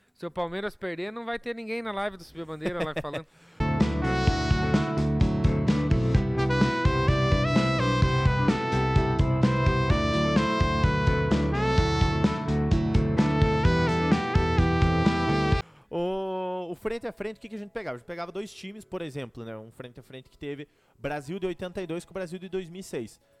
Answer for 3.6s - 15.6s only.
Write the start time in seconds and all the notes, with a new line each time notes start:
Already playing: D2 D3 F#3 A3 C4 E4 A4
3.79 D2 D3 F#3 A3 D4 E4 B4, snare, closed hi-hat
4.03 C2 F#3 A3 C4 E4 F#4 A4, open hi-hat
4.26 D2 D3 F#3 A3 E4 F#4, kick, closed hi-hat
4.50 D2 F#3 A3 E4, kick, closed hi-hat
4.62 C4 A4
4.73 D3 F#3 A3 E4, snare, closed hi-hat
4.97 D2 A3 F#4, closed hi-hat
5.20 D2 D3 F#3 A3 E4, kick, closed hi-hat
5.44 D2 C4 A4, kick, closed hi-hat
5.67 D2 D3 F#3 A3 D4 E4 B4, snare, closed hi-hat
5.90 B1 F#3 A3 C4 E4 A4, kick, open hi-hat
6.14 C2 C3 G3 B3 E4 G4, kick, closed hi-hat
6.37 C2 G3 B3 E4 G4, closed hi-hat
6.50 D4 B4
6.60 C3 G3 B3 E4 F#4, snare, closed hi-hat
6.85 C2 B3 G4 C5, kick, closed hi-hat
7.08 C2 C3 G3 B3 E4 D5, kick, closed hi-hat
7.31 C2 D4 B4, kick, closed hi-hat
7.45 E5
7.55 C2 C3 G3 B3 E4 C5, snare, closed hi-hat
7.78 B1 G3 B3 D4 E4 B4 C5, open hi-hat
8.01 C2 C3 G3 B3 E4 G4 C5, kick, closed hi-hat
8.26 C2 B4, kick, closed hi-hat
8.38 D4 B4
8.48 C3 G3 B3 E4 F#4 A4, snare, closed hi-hat
8.72 C2 B3 G4, closed hi-hat
8.96 C2 C3 G3 B3 E4, kick, closed hi-hat
9.19 C2 E4 C5, kick, closed hi-hat
9.42 C2 C3 G3 B3 E4 B4 C5, snare, closed hi-hat
9.66 C2 G3 B3 E4 G4, kick, closed hi-hat
9.90 D2 D3 F#3 A3 E4 F#4 D5, kick, closed hi-hat
10.13 D2 F#3 A3 E4, closed hi-hat
10.25 C4 A4
10.36 D3 F#3 A3 E4 C5, snare, closed hi-hat
10.60 D2 A3 F#4, kick, closed hi-hat
10.83 D2 D3 F#3 A3 E4 B4, kick, closed hi-hat
11.07 D2 C4 A4, kick, closed hi-hat
11.30 D2 D3 F#3 A3 D4 E4 B4, snare, closed hi-hat
11.54 C2 F#3 A3 C4 E4 A4, open hi-hat
11.77 D2 D3 F#3 A3 E4 F#4, kick, closed hi-hat
12.01 D2, kick, closed hi-hat
12.12 C4 A4
12.24 D3 F#3 A3 E4, snare, closed hi-hat
12.48 D2 A3 F#4, closed hi-hat
12.71 D2 D3 F#3 A3 E4, kick, closed hi-hat
12.94 D2 C4 A4, kick, closed hi-hat
13.17 D2 D3 F#3 A3 D4 E4 A4 B4, snare, closed hi-hat
13.40 D2 F#3 A3 C4 E4 A4, kick, open hi-hat
13.64 E2 E3 G3 B3 E4 G4 B4, kick, closed hi-hat
13.87 E2 G3 B3 E4 A4, closed hi-hat
14.00 D4 B4
14.10 E3 G3 B3 E4 F#4 G4, snare, closed hi-hat
14.34 E2 B3 G4 A4, kick, closed hi-hat
14.57 E2 E3 G3 B3 E4 G4, kick, closed hi-hat
14.81 E2 C4 A4, kick, closed hi-hat
15.03 E2 E3 G3 B3 E4 B4, snare, closed hi-hat
15.27 D2 G3 B3 C4 E4 A4, open hi-hat
15.52 kick, crash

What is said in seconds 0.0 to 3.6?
se o Palmeiras perder, não vai ter ninguém na live do Subir Bandeira lá falando.